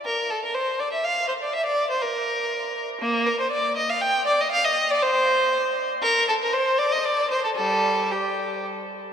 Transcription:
\new Staff \with { instrumentName = "Violin" } { \time 3/4 \key bes \lydian \tempo 4 = 120 bes'8 a'16 bes'16 c''8 d''16 e''16 f''8 c''16 d''16 | e''16 d''8 c''16 bes'4.~ bes'16 r16 | \key g \minor bes8 bes'16 c''16 d''8 ees''16 f''16 g''8 d''16 ees''16 | f''16 ees''8 d''16 c''4.~ c''16 r16 |
bes'8 a'16 bes'16 c''8 d''16 ees''16 d''8 c''16 a'16 | <g a'>4 g'4 r4 | }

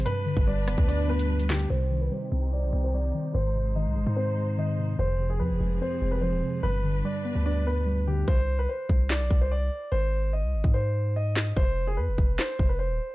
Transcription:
<<
  \new Staff \with { instrumentName = "Grand piano" } { \time 4/4 \key c \minor \tempo 4 = 146 b'4 d''4 d''8 b'4 g'8 | c''8. b'16 c''4 d''8. c''16 d''4 | c''4 ees''4 c''4 ees''4 | c''8. aes'16 b'4 c''8. b'16 c''4 |
b'4 d''4 d''8 b'4 g'8 | c''8. b'16 c''4 d''8. c''16 d''4 | c''4 ees''4 c''4 ees''4 | c''8. aes'16 b'4 c''8. b'16 c''4 | }
  \new Staff \with { instrumentName = "String section" } { \time 4/4 \key c \minor <g d' b'>1 | <c' ees' g'>1 | <aes ees' c''>1 | <f c' aes'>1 |
<g d' b'>1 | r1 | r1 | r1 | }
  \new Staff \with { instrumentName = "Synth keys" } { \clef bass \time 4/4 \key c \minor g,8 d8 g8 b8 d'8 b8 g8 d8 | c8 ees8 g8 c'8 c''8 c'8 g8 ees8 | aes,8 c8 ees8 aes8 c'8 aes8 ees8 c8 | f,8 c8 f8 aes8 c'8 aes8 f8 c8 |
g,8 d8 g8 b8 d'8 b8 g8 d8 | r1 | r1 | r1 | }
  \new Staff \with { instrumentName = "808-style bass" } { \clef bass \time 4/4 \key c \minor r8. g,,8. f,,16 d,2~ d,16 | c,4 r8 c,8. b,,16 c,4 r8 | aes,,4~ aes,,16 c,16 aes,,16 aes,2~ aes,16 | f,,4 f,16 f,,16 f,,8 r8 f,,8. ees,,16 r8 |
g,,4 r8. d,2~ d,16 | c,4 r8 c,8. b,,16 c,4 r8 | aes,,4~ aes,,16 c,16 aes,,16 aes,2~ aes,16 | f,,4 f,16 f,,16 f,,8 r8 f,,8. ees,,16 r8 | }
  \new DrumStaff \with { instrumentName = "Drums" } \drummode { \time 4/4 hh8. bd16 r8 <hh ss>16 bd16 hh8. hh16 r16 hh16 <hc hho ss sn>16 hh16 | r4 r4 r4 r4 | r4 r4 r4 r4 | r4 r4 r4 r4 |
r4 r4 r4 r4 | bd4 r8 bd8 <hc sn>8 bd8 r4 | r4 r8. bd16 r4 r8 <hc sn>8 | bd4 r8 bd8 <hc sn>8 bd8 r4 | }
>>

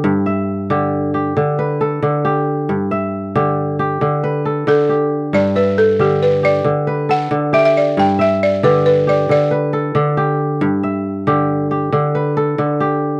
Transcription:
<<
  \new Staff \with { instrumentName = "Balafon" } { \time 12/8 \key g \major \tempo 4. = 91 r1. | r1 r8 a'4. | d''8 b'8 a'8 g'8 b'8 d''4. fis''4 e''32 e''32 e''16 d''8 | g''8 e''8 d''8 b'8 b'8 d''8 d''2~ d''8 r8 |
r1. | }
  \new Staff \with { instrumentName = "Kora" } { \time 12/8 \key g \major g'8 e''4 g'4 g'4 b'8 a'4 g'4~ | g'8 e''4 g'4 g'4 b'8 a'4 g'4~ | g'8 e''4 g'4 g'4 b'8 a'4 g'4~ | g'8 e''4 g'4 g'4 b'8 a'4 g'4~ |
g'8 e''4 g'4 g'4 b'8 a'4 g'4 | }
  \new Staff \with { instrumentName = "Kora" } { \clef bass \time 12/8 \key g \major g,4 r8 d4 r8 d4 r8 d4 r8 | g,4 r8 d4 r8 d4 r8 d4 r8 | g,4 r8 d4 r8 d4 r8 d4 r8 | g,4 r8 d4 r8 d4 r8 d4 r8 |
g,4 r8 d4 r8 d4 r8 d4 r8 | }
>>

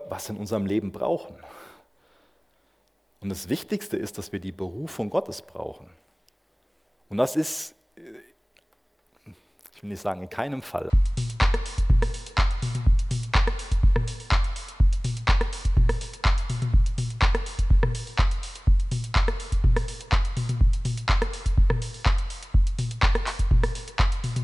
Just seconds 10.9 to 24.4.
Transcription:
\new DrumStaff \with { instrumentName = "Drums" } \drummode { \time 4/4 \tempo 4 = 124 bd16 hh16 <hho toml>16 hh16 <hc bd>16 <hh ss>16 hho16 <hh bd>16 <bd toml>16 <hho ss>16 hho16 hh16 <hc bd>16 hh16 <hho toml>16 <hh toml>16 | bd16 hh16 <hho toml>16 hh16 <hc bd>16 <hh ss>16 hho16 <hh bd>16 bd16 <ss toml>16 hho16 hho16 <hc bd>16 hh16 hho16 hh16 | bd16 hh16 <hho toml>16 hh16 <hc bd>16 <hh ss>16 hho16 <hh bd>16 <bd toml>16 <hho ss>16 hho16 hh16 <hc bd>16 hh16 <hho toml>16 <hh toml>16 | bd16 hh16 <hho toml>16 hh16 <hc bd>16 <hh ss>16 hho16 <hh bd>16 bd16 <ss toml>16 hho16 hho16 <hc bd>16 hh16 hho16 hh16 |
bd16 hh16 <hho toml>16 hh16 <hc bd>16 <hh ss>16 hho16 <hh bd>16 <bd toml>16 <hho ss>16 hho16 hh16 <hc bd>16 hh16 <hho toml>16 <hh toml>16 | bd16 hh16 <hho toml>16 hh16 <hc bd>16 <hh ss>16 hho16 <hh bd>16 bd16 <ss toml>16 hho16 hho16 <hc bd>16 hh16 hho16 hh16 | bd16 hh16 <hho toml>16 hh16 <hc bd>16 <hh ss>16 <hc hho>16 <hh bd>16 <bd toml>16 <hho ss>16 hho16 hh16 <hc bd>16 hh16 <hho toml>16 <hh toml>16 | }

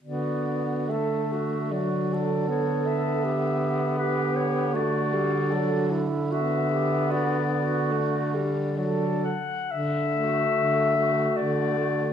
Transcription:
<<
  \new Staff \with { instrumentName = "Clarinet" } { \time 3/4 \key d \major \tempo 4 = 74 d''4 e''4 d''4 | cis''8 e''4. b'8 cis''8 | d''4. r8 e''4 | d''4 d''4 d''8 fis''8 |
e''2 d''4 | }
  \new Staff \with { instrumentName = "Alto saxophone" } { \time 3/4 \key d \major fis'4 a'8 fis'8 fis'8 a'8~ | a'4 g'4 g'4 | fis'4 a'8 e'8 fis'8 g'8 | fis'8 fis'4 r8 a'8 r8 |
r8 fis'4 fis'4 fis'8 | }
  \new Staff \with { instrumentName = "Tenor saxophone" } { \time 3/4 \key d \major b4 a4 fis4 | b2. | a8 g8 fis8 r8 b4~ | b4 a8 g8 fis8 r8 |
r8 a4 a4 a8 | }
  \new Staff \with { instrumentName = "Baritone saxophone" } { \clef bass \time 3/4 \key d \major d2.~ | d2. | d2.~ | d2~ d8 r8 |
d4 d4 d4 | }
>>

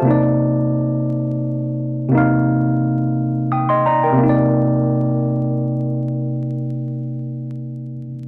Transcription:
\new Staff \with { instrumentName = "Tine electric piano" } { \time 6/8 \key c \minor \tempo 4. = 58 << { <c'' a''>16 r2 r8. | r2 <g'' ees'''>16 <ees'' c'''>16 <d'' bes''>16 <bes' g''>16~ | <bes' g''>16 r2 r8. | r2. | } \\ { <c bes ees' d''>2. | <c bes ees' f''>2. | <c bes ees' d''>2.~ | <c bes ees' d''>2. | } >> }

